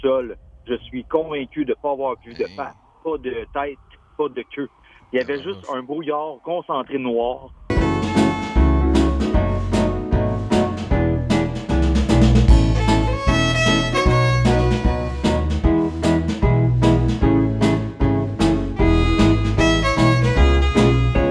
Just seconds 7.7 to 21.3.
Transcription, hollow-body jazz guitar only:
7.76 7.98 C#3 soft
7.76 7.98 E3 medium
7.76 7.99 A3 medium
7.76 7.99 C#4 medium
7.76 7.99 F#4 medium
8.15 8.27 C#3 medium
8.15 8.27 E3 medium
8.15 8.28 A3 medium
8.15 8.28 C#4 medium
8.15 8.28 F#4 medium
8.55 8.77 C#3 soft
8.55 8.78 E3 medium
8.55 8.78 A3 medium
8.55 8.78 C#4 medium
8.55 8.78 F#4 medium
8.94 9.06 C#3 medium
8.94 9.06 E3 medium
8.94 9.07 A3 medium
8.94 9.07 C#4 medium
8.94 9.07 F#4 medium
9.34 9.56 B2 medium
9.34 9.56 F#3 medium
9.34 9.56 A3 medium
9.34 9.56 D#4 medium
9.34 9.56 F#4 medium
9.72 9.84 B2 medium
9.72 9.85 F#3 medium
9.72 9.85 A3 medium
9.72 9.85 D#4 medium
9.72 9.85 F#4 medium
10.11 10.34 B2 soft
10.11 10.34 F#3 medium
10.11 10.34 A3 medium
10.11 10.35 D#4 medium
10.11 10.35 F#4 medium
10.50 10.63 B2 medium
10.50 10.63 F#3 medium
10.50 10.63 A3 medium
10.50 10.63 D#4 medium
10.50 10.64 F#4 medium
10.90 11.13 E3 medium
10.90 11.13 B3 medium
10.90 11.13 D4 medium
10.90 11.13 G#4 medium
11.30 11.42 E3 medium
11.30 11.42 B3 medium
11.30 11.43 D4 medium
11.30 11.43 G#4 medium
11.69 11.92 E3 medium
11.69 11.92 B3 medium
11.69 11.92 D4 medium
11.69 11.92 G#4 medium
12.09 12.21 E3 medium
12.09 12.21 B3 medium
12.09 12.21 D4 medium
12.09 12.22 G#4 medium
12.49 12.71 B2 medium
12.49 12.71 E3 medium
12.49 12.71 A3 medium
12.49 12.71 C#4 medium
12.49 12.72 A4 medium
12.87 12.99 B2 medium
12.87 13.00 E3 medium
12.87 13.00 A3 medium
12.87 13.00 C#4 medium
12.87 13.00 A4 medium
13.28 13.49 B2 medium
13.28 13.50 E3 medium
13.28 13.50 A3 medium
13.28 13.50 C#4 medium
13.28 13.50 A4 medium
13.67 13.78 B2 medium
13.67 13.79 E3 medium
13.67 13.79 A3 medium
13.67 13.79 C#4 medium
13.67 13.79 A4 medium
14.05 14.28 B2 medium
14.05 14.28 F#3 medium
14.05 14.28 B3 medium
14.05 14.28 D#4 medium
14.05 14.28 F#4 medium
14.45 14.57 B2 medium
14.45 14.57 F#3 medium
14.45 14.58 B3 medium
14.45 14.58 D#4 medium
14.45 14.58 F#4 medium
14.84 15.06 B2 medium
14.84 15.07 F#3 medium
14.84 15.07 B3 medium
14.84 15.07 D#4 soft
14.84 15.07 F#4 medium
15.24 15.36 B2 medium
15.24 15.36 F#3 medium
15.24 15.36 B3 medium
15.24 15.36 D#4 medium
15.24 15.36 F#4 medium
15.63 15.86 E3 soft
15.63 15.86 G#3 medium
15.63 15.86 B3 medium
15.63 15.86 E4 medium
15.63 15.86 G#4 medium
16.02 16.14 E3 medium
16.02 16.15 G#3 medium
16.02 16.15 B3 medium
16.02 16.15 E4 medium
16.02 16.15 G#4 medium
16.42 16.64 E3 medium
16.42 16.64 G#3 medium
16.42 16.64 B3 soft
16.42 16.65 E4 medium
16.42 16.65 G#4 medium
16.82 16.94 E3 medium
16.82 16.94 G#3 medium
16.82 16.94 B3 medium
16.82 16.94 E4 medium
16.82 16.94 G#4 medium
17.21 17.43 C#3 medium
17.21 17.44 E3 medium
17.21 17.44 A3 medium
17.21 17.44 C#4 medium
17.21 17.44 G#4 medium
17.61 17.73 C#3 medium
17.61 17.73 E3 medium
17.61 17.73 A3 medium
17.61 17.73 C#4 medium
17.61 17.73 G#4 medium
18.00 18.22 C#3 medium
18.00 18.22 E3 medium
18.00 18.23 A3 medium
18.00 18.23 C#4 medium
18.00 18.23 G#4 medium
18.39 18.51 C#3 medium
18.39 18.51 E3 medium
18.39 18.52 A3 medium
18.39 18.52 C#4 medium
18.39 18.52 G#4 medium
18.79 19.01 E3 soft
18.79 19.01 G#3 medium
18.79 19.01 B3 medium
18.79 19.01 E4 medium
18.79 19.02 G#4 medium
19.18 19.30 E3 medium
19.18 19.30 G#3 medium
19.18 19.30 B3 medium
19.18 19.31 E4 medium
19.18 19.31 G#4 medium
19.57 19.80 E3 soft
19.57 19.80 G#3 medium
19.57 19.80 B3 medium
19.57 19.80 E4 medium
19.57 19.80 G#4 medium
19.97 20.09 E3 medium
19.97 20.09 G#3 medium
19.97 20.09 B3 medium
19.97 20.09 E4 medium
19.97 20.09 G#4 medium
20.35 20.58 C#3 soft
20.35 20.58 G#3 medium
20.35 20.59 B3 medium
20.35 20.59 F4 medium
20.35 20.59 G#4 medium
20.75 20.87 C#3 medium
20.75 20.88 G#3 medium
20.75 20.88 B3 medium
20.75 20.88 F4 medium
20.75 20.88 G#4 medium
21.15 21.31 C#3 medium
21.15 21.31 G#3 medium
21.15 21.31 B3 medium
21.15 21.31 F4 medium
21.15 21.31 G#4 medium

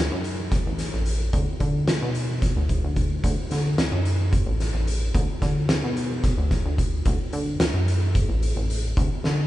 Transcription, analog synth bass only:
0.00 0.11 D2 medium
0.12 0.62 F#2 medium
0.66 0.91 A1 medium
0.93 1.30 A1 medium
1.33 1.46 D2 loud
1.61 1.86 D3 medium
1.88 2.00 D2 medium
2.02 2.53 B2 medium
2.56 2.81 D2 medium
2.84 3.21 D2 medium
3.24 3.37 D2 loud
3.52 3.76 D3 medium
3.79 3.91 D2 medium
3.92 4.43 F#2 medium
4.46 4.71 A1 medium
4.74 5.11 A1 medium
5.15 5.27 D2 loud
5.42 5.67 D3 medium
5.70 5.82 D2 medium
5.84 6.34 B2 medium
6.38 6.63 D2 medium
6.65 7.02 D2 medium
7.06 7.18 D2 loud
7.33 7.58 D3 medium
7.60 7.73 D2 medium
7.74 8.25 F#2 medium
8.29 8.54 A1 medium
8.56 8.93 A1 medium
8.97 9.09 D2 loud
9.25 9.47 D3 loud

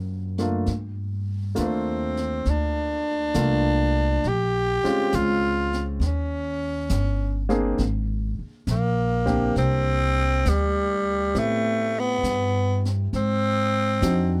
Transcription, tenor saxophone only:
1.58 2.51 C4 medium
2.50 4.30 D4 medium
4.28 5.17 G4 medium
5.16 5.85 F4 medium
6.06 7.49 C#4 medium
8.71 9.54 A#3 medium
9.58 10.50 C4 medium
10.49 11.40 G3 medium
11.39 12.01 A3 medium
11.99 12.86 B3 medium
13.16 14.40 C4 loud

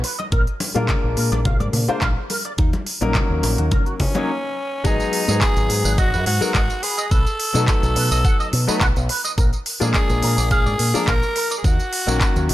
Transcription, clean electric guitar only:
0.04 0.15 B4 medium
0.19 0.25 D#5 medium
0.32 0.43 A#4 medium
1.17 1.28 A#4 medium
1.32 1.39 D5 medium
1.45 1.56 F5 medium
1.60 1.67 D5 medium
2.02 2.06 F5 medium
2.30 2.41 A#4 medium
2.45 2.52 D5 medium
2.58 2.70 D#4 medium
3.43 3.55 D#4 medium
3.58 3.65 F#4 medium
3.71 3.83 A#4 medium
3.86 3.93 F#4 medium
4.85 4.96 G#4 medium
5.70 5.81 G#4 medium
5.85 5.91 B4 medium
5.98 6.09 D#5 medium
6.13 6.20 B4 medium
6.55 6.59 D#5 medium
6.83 6.94 B4 medium
6.98 7.05 D#5 medium
7.11 7.23 B4 medium
7.96 8.07 B4 medium
8.11 8.18 D#5 medium
8.25 8.36 F#5 medium
8.40 8.46 D#5 medium
8.81 8.86 F#5 medium
9.09 9.21 B4 medium
9.24 9.31 D#5 medium
9.38 9.49 A#4 medium
10.23 10.34 A#4 medium
10.38 10.44 D5 medium
10.51 10.62 F5 medium
10.66 10.73 D5 medium
11.08 11.12 F5 medium
11.36 11.47 A#4 medium
11.51 11.58 D5 medium
11.64 11.76 D#4 medium
12.49 12.54 D#4 medium

